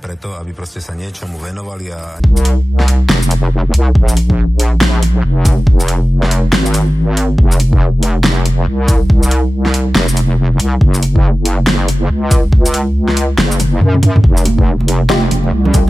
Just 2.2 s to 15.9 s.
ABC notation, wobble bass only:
X:1
M:4/4
L:1/8
Q:"Swing 16ths" 1/4=140
K:Fm
V:1 name="Wobble bass" clef=bass
C,,4 F,,,3 C,, | B,,,6 F,,,2- | F,,,4 A,,,4 | F,,,6 C,,2- |
C,,4 F,,,3 C,, | _G,,,6 D,,2- | D,,4 _G,,,2 _G,,2 | F,,,6 C,,2 |]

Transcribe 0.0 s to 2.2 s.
preto, aby proste sa niečomu venovali a